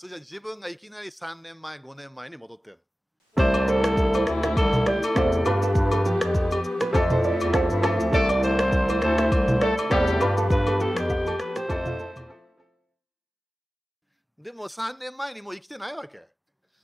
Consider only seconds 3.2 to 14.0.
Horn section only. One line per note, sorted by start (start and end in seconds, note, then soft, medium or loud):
8.13 8.26 A3 loud
8.13 8.26 A4 loud
8.59 8.83 C4 medium
8.59 8.83 C5 medium
9.02 9.26 A3 medium
9.02 9.26 A4 medium
9.62 9.75 A3 medium
9.62 9.75 A4 loud
9.91 10.35 G3 medium
9.91 10.35 G4 loud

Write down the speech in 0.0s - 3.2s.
そして自分がいきなり3年前、5年前に戻ってる。